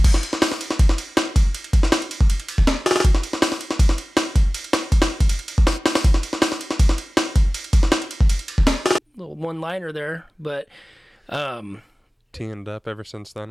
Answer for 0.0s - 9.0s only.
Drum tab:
CC |x-------------------------------|--------------------------------|--------------------------------|--------------------------------|
RD |x---x-------x---x---x---x---x---|x-x-x---x-x-x---x-x-x---x-------|x---x-------x---x---x---x---x---|x-x-x---x-x---x-x-x-x-----------|
HH |--------o-----------------------|----------------------------oooo|--------o-----------------------|------------------------o---o-o-|
SD |--o---o-o-o---o---o-----o-------|------o-o---------------o---oooo|--o---o-o-o---o---o-----o-------|----o-----o-------------o---o-o-|
BD |o---------------o-----------o---|----o---------o-------o---------|o---------------o-----------o---|--------o-----o-------o---------|

CC |--------------------------------|--------------------------------|
RD |x---x-------x---x---x---x---x---|x-x-x---x-x-x---x-x-x---x-------|
HH |--------o-----------------------|----------------------------oo--|
SD |--o---o-o-o---o---o-----o-------|------o-o---------------o---oo--|
BD |o---------------o-----------o---|----o---------o-------o---------|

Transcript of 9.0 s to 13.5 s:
little one liner there, but. Um, Teamed up ever since then.